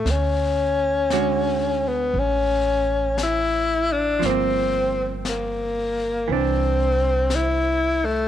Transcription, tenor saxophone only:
X:1
M:4/4
L:1/16
Q:"Swing" 1/4=58
K:Dlyd
V:1 name="Tenor saxophone"
C6 B,2 C4 E2 D2 | =C3 z _B,4 C4 E2 A,2 |]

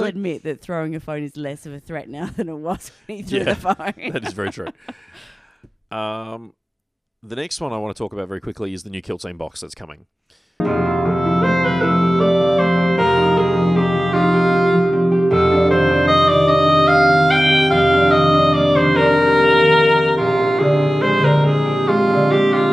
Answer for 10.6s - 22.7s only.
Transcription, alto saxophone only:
X:1
M:6/8
L:1/16
Q:3/8=50
K:Eb
V:1 name="Alto saxophone"
F2 =A2 c _c A2 d2 =c2 | B2 A2 G2 F4- F z | =A2 c2 e d e2 f2 g2 | f2 e2 d c B6 |
F2 A2 c B A2 F2 G F |]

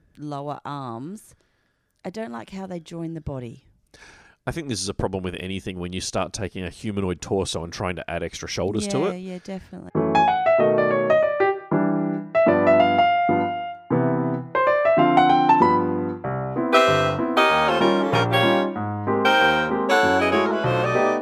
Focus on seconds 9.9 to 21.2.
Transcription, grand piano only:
X:1
M:4/4
L:1/8
Q:"Swing" 1/4=191
K:Gmix
V:1 name="Grand piano"
z _a ^f e ^d =d ^c ^d | d G z4 z e | d e f f4- f | z4 z c d e |
f ^f g a b z3 | z8 | z8 | z8 |
z8 |]
V:2 name="Grand piano"
[^F,,E,A,] z3 [B,,^D,A,]3 z | z3 [E,G,D]3 z2 | [G,,F,B,]3 z2 [G,,F,B,] z2 | z [C,E,B,]3 z4 |
[D,F,C]4 [G,,F,B,]3 z | C,,2 [B,CE] z G,,,2 [B,CE] z | _E,,2 [G,_D_EF] z _B,,,2 [G,DEF] z | _A,,2 [_A,_B,CG] z _E,,2 [A,B,CG] z |
^F,,2 [^G,A,E^F] z B,,,2 [A,B,^D=G] z |]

